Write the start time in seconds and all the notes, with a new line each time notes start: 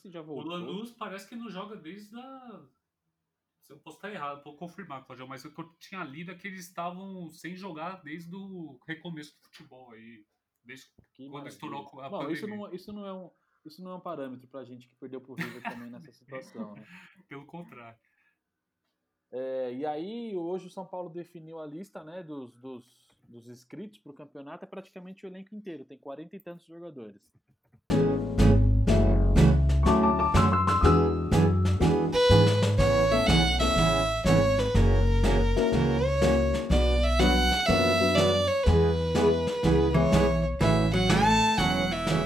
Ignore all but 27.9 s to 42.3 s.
27.90 A1 C#3 E3 G#3 A3 B3 C#4 G#4, brush sweep, snare
28.38 G#1 C#3 E3 A3 C#4 G#4, snare, hi-hat pedal
28.87 F#1 C#3 E3 G#3 A3 C#4 E4 F#4, brush sweep, snare
29.36 C#2 C#3 E3 A3 C#4 F#4, snare, hi-hat pedal
29.69 snare
29.83 D2 D3 F#3 A3 C#4 A5 C#6, brush sweep, snare
29.87 E4 F#4 D6
30.03 A5 D6
30.19 A5 D6
30.34 F#2 D3 F#3 A3 C#4 F#4 C6 E6, snare, hi-hat pedal
30.52 C6 E6
30.67 C6 E6, snare
30.81 E2 E3 G#3 B3 D4 G#4 D#6, brush sweep, snare
30.85 F#4 E6
31.31 F#2 E3 B3 D4 G#4, snare, hi-hat pedal
31.65 snare
31.80 E2 E3 G#3 B3 D4 F#4 G#4, brush sweep, snare
32.13 B4, muted upright bass stroke
32.30 G#2 E3 B3 D4 G#4, hi-hat pedal
32.46 snare
32.62 snare
32.78 A1 C#3 E3 B3 C#4 C#5, brush sweep, kick, snare, crash
33.11 A3 B3 C#4 E4 A4 E5
33.26 B1 C#3 E3 B3 C#4 F#5, snare, hi-hat pedal
33.59 A3 B3 C#4 E4 A4 E5, snare
33.76 A1 C#3 E3 B3 C#4, brush sweep, snare
34.25 G#1 C#3 E3 B3 C#4 C#5, snare, hi-hat pedal
34.58 B4, snare
34.74 F#1 C#3 E3 A#3 C#4 F#4 A#4, brush sweep, snare
35.24 C#3 E3 A#3 C#4 F#4, snare, hi-hat pedal
35.56 A#3 C#4 E4 F#4 A#4, snare
35.72 C#2 C#3 E3 A#3 C#4 F#4, brush sweep, snare
36.06 C#5
36.21 C#3 E3 A#3 C#4 E4 F#4 A#4, snare, hi-hat pedal
36.54 snare
36.70 B1 B2 F#3 B3 D4 F#4 D5, brush sweep, snare
37.03 E5
37.19 B2 F#3 B3 D4 F#4 B4 F#5, snare, hi-hat pedal
37.52 snare
37.66 F#2 B2 F3 F#3 A#3 B3 C#4 F4 A#4 E5, brush sweep, snare
37.70 D4 F#4
38.00 F#3 B3 D4 F#4 B4
38.15 B2 F#3 B3 D4 F#4 D5, snare, hi-hat pedal
38.47 C#5
38.63 E2 E3 G#3 B3 B4, brush sweep, snare
38.67 E4 G#4
39.15 E3 G#3 B3 E4 G#4 B4, snare, hi-hat pedal
39.47 snare
39.63 C#2 E3 G#3 B3 E4 G#4, brush sweep, snare
39.94 E3 G#3 B3 E4 G#4 B4 C#5
40.12 B1 E3 G#3 B3 E4 G#4, snare, hi-hat pedal
40.61 A1 C#3 E3 A3 C#4 F#4 E5, brush sweep, snare
40.93 F#3 F#5
41.09 C#3 E3 A3 C#4 F#4 A5, snare, hi-hat pedal
41.58 E1 C#3 E3 F#3 A3 C#4 F#4 F#5, brush sweep, snare
41.91 E3 E5
42.07 C#3 E3 A3 C#4 F#4, snare, hi-hat pedal